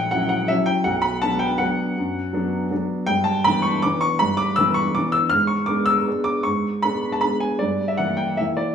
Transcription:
Already playing: A#1 G5
0.11 F#3 C#4 E4 F#5
0.29 F#5
0.48 F#3 C#4 E4 E5
0.66 G5
0.84 B1 F#5
1.02 B5
1.22 F#3 B3 D4 A5
1.39 G5
1.58 F#3 B3 D4 F#5
1.98 F#2
2.33 F#3 B3 D4
2.71 F#3 B3 D4
3.06 G2 G5
3.24 A5
3.44 E3 B3 D4 B5
3.62 C#6
3.82 E3 B3 D4 D6
4.01 C#6
4.19 G2 B5
4.37 D6
4.56 E3 B3 D4 E6
4.74 C#6
4.95 E3 B3 D4 D6
5.12 E6
5.30 G#2 F6
5.47 C#6
5.66 G#3 B3 D4 D6
5.86 E6
6.07 G#3 B3 D4
6.24 D6
6.43 G#2 C#6
6.82 G#3 B3 D4 B5
7.12 A5
7.21 G#3 B3 D4 B5
7.40 G#5
7.59 G2 D5
7.88 E5
7.98 E3 A#3 E4 F#5
8.17 G5
8.37 E3 A#3 E4 E5
8.57 D5

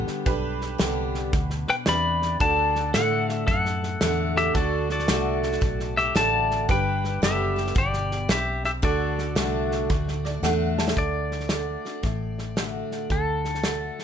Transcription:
Already playing: D3 G3 B3 D4 G4 B4
0.07 snare
0.26 B1 G2 D4 G4 B4, kick, snare
0.61 snare
0.78 C2 D3 G3 B3 G4, snare, hi-hat pedal
1.15 snare
1.32 D2 B2, kick, snare
1.50 snare
1.68 B4 G5, muted fingered electric bass stroke, snare
1.86 E2 C3 D4 G4 B4 D5 B5, snare, hi-hat pedal
2.22 snare
2.40 D2 D3 D4 F#4 A4 D5 A5, kick, snare
2.75 snare
2.94 A2 D3 A3 D4 F#4 A4 F#5, snare, hi-hat pedal
3.29 snare
3.47 F#2 A2 A4 F#5, kick, snare
3.66 snare
3.83 snare
4.01 E2 D3 A3 D4 F#4, snare, hi-hat pedal
4.37 G4 E5, snare
4.54 D2 D3 D4 F#4 A4 D5, kick, snare
4.90 F#4 D5, snare
4.99 snare
5.08 C2 D3 A3 D4 F#4, snare, hi-hat pedal
5.43 snare
5.52 snare
5.61 B1 A2, kick, snare
5.80 snare
5.97 G4 E5, snare
6.15 A1 D3 A3 D4 F#4 D5 A5, snare, hi-hat pedal
6.51 snare
6.69 G1 G2 D4 G4 B4 G5, kick, snare
7.04 snare
7.22 F#1 D3 G3 B3 G4 E5, snare, hi-hat pedal
7.56 B3 G4, snare
7.67 snare
7.75 G1 B2 D5, kick, snare
7.79 G4
7.93 snare
8.11 snare
8.29 B1 C4 G4 E5, snare, hi-hat pedal
8.64 G4 E5, snare
8.82 D2 D3 D4 F#4 A4 D5, kick, snare
9.18 snare
9.35 C2 D3 A3 D4 F#4, snare, hi-hat pedal
9.72 snare
9.89 D2 A2, kick, snare
10.08 snare
10.25 D5, snare
10.42 E2 D3 A3 D4 F#4 F#5, snare, hi-hat pedal
10.78 A5, snare
10.88 snare
10.96 D2 D3 D5, kick, snare
11.31 snare
11.40 snare
11.49 D3 A3 D4 F#4, snare, hi-hat pedal
11.85 D4 F#4, snare
12.03 A1 A2, kick, snare
12.38 snare
12.56 D3 A3 D4 F#4, snare, hi-hat pedal
12.92 snare
13.10 D2 D3 A4, kick, snare
13.45 snare
13.55 snare
13.63 D3 A3 D4 F#4, snare, hi-hat pedal
13.99 snare

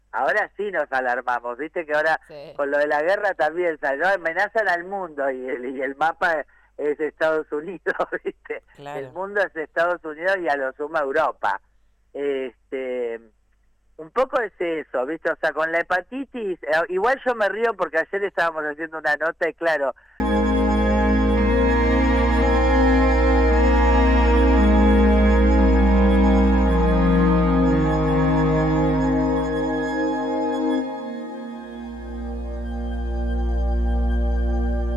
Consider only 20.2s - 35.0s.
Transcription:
Already playing: A#1 C4 D#4 A#4 C5 G#5
20.28 G#3
21.37 A#3
22.42 C4
23.50 A#3
24.57 G#3
25.59 G3
26.66 F3
27.69 D#3
30.82 A#1 A#3 G5
31.01 F4
31.99 D5

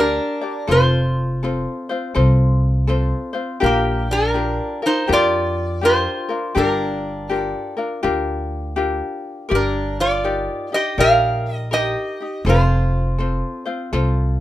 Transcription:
Already playing: D2 D4 G4 A#4
0.00 D4 A#4 D5
0.41 D4 G4 D5
0.67 F1 C4 F4 A4 C5
0.72 C5
1.43 C4 F4 A4 C5
1.89 C4 F4 C5
2.15 C2 C4 F4 A4 C5
2.87 C4 F4 A4 C5
3.33 C4 F4 C5
3.60 A#1 A#3 D4 F4 G4 A#4
3.66 G4
4.11 D4 A#4
4.34 D4 F4 G4 A#4
4.82 D#4 F4 A#4
4.87 C5
5.07 F2 D4 F4 G4 A#4
5.13 F4 D5
5.81 D4 F4 G4 A#4 C5
5.86 F4
6.29 D4 F4 A#4
6.55 G1 D4 F4 G4 A#4
7.29 D4 F4 G4 A#4
7.34 A4
7.77 D4 F4 A#4
8.03 D2 D4 F4 G4 A#4
8.76 D4 F4 G4 A#4
9.49 G1 G4 A#4 D5
9.55 D4 A#4
10.00 F4 D5
10.24 D#4 G4 A#4 D5
10.72 D#4 G4 D#5
10.98 A#1 D#4 G4 A#4 D5 F5
11.55 D#5
11.71 D#4 G4 A#4 D#5
12.20 D#4 G4
12.45 F1 C4 F4 A4 C5
12.49 F4 C5
13.18 C4 F4 A4 C5
13.66 C4 F4 C5
13.93 C2 C4 F4 A4 C5

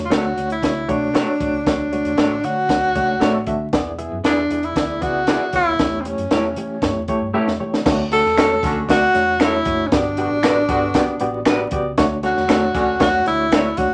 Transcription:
Already playing: D3
0.05 F4
0.10 D2 A3 D4 F#4 C#5, snare, closed hi-hat
0.37 D2 A3 D4 F#4 C#5, closed hi-hat
0.50 E4, closed hi-hat
0.63 C#2 A3 D4 F#4 C#5, kick, snare, closed hi-hat
0.88 B1 A3 D4 F#4 C#5, kick, closed hi-hat
1.14 A3 D4 F#4 C#5, snare, closed hi-hat
1.40 A1 A3 D4 F#4 C#5, kick, closed hi-hat
1.53 C#2
1.67 D2 D3 A3 D4 F#4 C#5, kick, snare, closed hi-hat
1.92 A3 D4 F#4 C#5, closed hi-hat
2.05 E2, closed hi-hat
2.17 A1 A3 D4 F#4 C#5, snare, closed hi-hat
2.44 D3 A3 D4 F#4 C#5, closed hi-hat
2.69 D2 A3 D4 F#4 C#5, kick, snare, closed hi-hat
2.95 C#2 A3 D4 F#4 C#5, kick, closed hi-hat
3.20 A1 A3 D4 F#4 C#5, snare, closed hi-hat
3.47 D3 A3 D4 F#4 E5, kick, closed hi-hat
3.73 E2 E3 B3 E4 G#4 D5, kick, snare, closed hi-hat
3.99 B3 E4 G#4 E5, closed hi-hat
4.12 F#2
4.24 E2 B3 D4 E4 G#4 D5, snare, closed hi-hat
4.50 E2 B3 E4 G#4 D5, closed hi-hat
4.63 E4, closed hi-hat
4.76 D2 B3 E4 G#4 D5, kick, snare, closed hi-hat
5.01 C#2 B3 E4 F#4 G#4 D5, kick, closed hi-hat
5.27 B3 E4 G#4 D5, snare, closed hi-hat
5.53 D2 B3 E4 G#4 C#5, kick, closed hi-hat
5.66 D#2
5.79 E2 E3 A3 E4 G4 C#5, kick, snare, closed hi-hat
6.00 C4
6.05 A3 C#4 E4 G4 C#5, closed hi-hat
6.18 F#2, closed hi-hat
6.31 E2 A3 E4 G4 C#5, snare, closed hi-hat
6.56 E3 A3 E4 G4 C#5, closed hi-hat
6.82 F#2 A3 E4 G4 C#5, kick, snare, closed hi-hat
6.95 E2
7.08 A3 E4 G4 C#5, kick, closed hi-hat
7.21 G2
7.34 A3 E4 G4 C#5 E5
7.47 E2, snare
7.60 E3 A3 E4 G4 C#5
7.74 snare
7.85 D2 D3 A3 D4 F#4 C#5, kick, snare, crash
8.11 D3 A3 C#4 D4 F#4 A4, closed hi-hat
8.24 E2, snare
8.37 D3 A3 C#4 D4 F#4 A4 C#5, finger snap, snare, closed hi-hat
8.63 D2 D3 A3 C#4 D4 F#4 A4, kick, closed hi-hat
8.89 A3 D4 F#4 D5, kick, snare, closed hi-hat
9.14 E2 A3 D4 F#4 C#5, closed hi-hat
9.40 A3 C#4 D4 F#4 A4 C#5, finger snap, snare, closed hi-hat
9.45 E4
9.65 F#1 A3 D4 F#4 C#5, kick, closed hi-hat
9.87 C#4
9.92 G1 G2 B3 F#4 G4 D5, kick, snare, closed hi-hat
9.96 D4
10.17 D3 B3 F#4 G4 D5, closed hi-hat
10.31 A1
10.43 D3 B3 D4 F#4 G4 B4 D5, finger snap, snare, closed hi-hat
10.68 G1 D3 B3 F#4 G4 D5, kick, closed hi-hat
10.94 B3 F#4 G4 D5, kick, snare, closed hi-hat
11.08 muted fingered electric bass stroke
11.20 A1 B3 F#4 G4 D5, closed hi-hat
11.45 B3 D4 F#4 G4 B4 D5, finger snap, snare, closed hi-hat
11.71 C#2 B3 F#4 G4 D5, kick, closed hi-hat
11.98 D2 D3 A3 D4 F#4 C#5, kick, snare, closed hi-hat
12.22 D3 A3 C#4 D4 F#4 C#5, closed hi-hat
12.37 E2, snare
12.48 D3 A3 C#4 D4 F#4 C#5, finger snap, snare, closed hi-hat
12.74 D2 D3 A3 C#4 D4 F#4 D5, kick, closed hi-hat
13.00 E2 A3 D4 F#4 C#5, kick, snare, closed hi-hat
13.26 D2 A3 D4 E4 F#4 C#5, closed hi-hat
13.52 A3 D4 F#4 C#5, finger snap, snare, closed hi-hat
13.77 D#2 A3 D4 F#4 C#5, kick, closed hi-hat

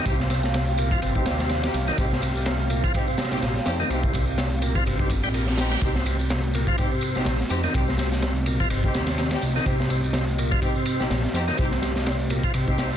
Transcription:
Already playing: C4 G4 F5
0.06 C2 C3 C4 D#4 G4, kick, ride, tambourine
0.20 snare, tambourine
0.30 C3, snare, ride, tambourine
0.43 snare, tambourine
0.54 C3, snare, ride, tambourine
0.67 tambourine
0.78 A#2, ride, tambourine
0.91 F3, kick, tambourine
1.02 G1 C3, ride, tambourine
1.15 C3 C4 D#4 G4, kick, tambourine
1.26 D#2 C4 D#4 G4, snare, ride, tambourine
1.39 snare, ride, tambourine
1.49 snare, ride, tambourine
1.63 C4 D#4 G4, snare, ride, tambourine
1.74 C2, snare, ride, tambourine
1.88 D#3, snare, tambourine
1.98 C2 C3 C4 D#4 G4, kick, ride, tambourine
2.11 snare, tambourine
2.22 C3, ride, tambourine
2.35 tambourine
2.46 C3, snare, ride, tambourine
2.59 tambourine
2.70 A#2, ride, tambourine
2.83 F3, kick, tambourine
2.94 C3 C4 D#4 G4, kick, ride, tambourine
3.07 C3, tambourine
3.18 snare, ride, tambourine
3.24 snare, ride
3.31 A#1 C4 D#4 G4, snare, ride, tambourine
3.37 snare, ride
3.42 A#1, snare, ride, tambourine
3.56 snare, tambourine
3.66 F2 C4 D#4 G4, snare, ride, tambourine
3.80 D#3, tambourine
3.90 C2 C3 C4 D#4 G4, ride, tambourine
4.03 kick, tambourine
4.14 C3, kick, ride, tambourine
4.28 tambourine
4.38 C3, snare, ride, tambourine
4.51 tambourine
4.62 A#2, ride, tambourine
4.75 F3, kick, tambourine
4.86 G1 C3, ride, tambourine, reverse cymbal
4.99 C3 C4 D#4 G4, kick, tambourine
5.10 kick, ride, tambourine
5.23 A#1 G3, tambourine
5.34 A#2, ride, tambourine
5.47 snare, tambourine
5.58 C4 D#4 G4, snare, ride, tambourine
5.71 G3, snare, tambourine
5.81 C2 C3 C4 D#4 G4 D#5, kick, ride, tambourine
5.95 snare, tambourine
6.06 C3, ride, tambourine
6.19 tambourine
6.30 C3, snare, ride, tambourine
6.43 tambourine
6.54 A#2, ride, tambourine
6.67 F3, kick, tambourine
6.78 C3 C4 D#4 G4, kick, ride, tambourine
6.91 C3, tambourine
7.01 ride, tambourine
7.15 A#1 C4 D#4 G4, snare, tambourine
7.25 A#1, snare, ride, tambourine
7.39 snare, tambourine
7.50 F2 C4 D#4 G4, snare, ride, tambourine
7.63 D#3, snare, tambourine
7.74 C2 C3 C4 D#4 G4, kick, ride, tambourine
7.88 snare, tambourine
7.98 C3, snare, ride, tambourine
8.12 snare, tambourine
8.22 C3, snare, ride, tambourine
8.36 tambourine
8.46 A#2, ride, tambourine
8.60 F3, kick, tambourine
8.70 G1 C3, ride, tambourine
8.84 C3 C4 D#4 G4, kick, tambourine
8.94 D#2 C4 D#4 G4, snare, ride, tambourine
9.07 snare, ride, tambourine
9.18 snare, ride, tambourine
9.31 C4 D#4 G4, snare, ride, tambourine
9.41 C2, snare, ride, tambourine
9.56 D#3, snare, tambourine
9.66 C2 C3 C4 D#4 G4, kick, ride, tambourine
9.80 snare, tambourine
9.90 C3, ride, tambourine
10.04 tambourine
10.13 C3, snare, ride, tambourine
10.28 tambourine
10.39 A#2, ride, tambourine
10.51 F3, kick, tambourine
10.62 C3 C4 D#4 G4, kick, ride, tambourine
10.76 C3, tambourine
10.86 ride, tambourine
11.00 A#1 C4 D#4 G4, snare, tambourine
11.10 A#1, snare, ride, tambourine
11.24 snare, tambourine
11.34 F2 C4 D#4 G4, snare, ride, tambourine
11.48 D#3, snare, tambourine
11.58 C2 C3 C4 D#4 G4, kick, ride, tambourine
11.71 snare, tambourine
11.82 C3, snare, ride, tambourine
11.96 snare, tambourine
12.06 C3, snare, ride, tambourine
12.20 tambourine
12.30 A#2, ride, tambourine
12.43 F3, kick, tambourine
12.54 C2 C3, ride, tambourine
12.67 C3 C4 D#4 G4, kick, tambourine
12.78 C4 D#4 G4, snare, ride, tambourine
12.91 tambourine

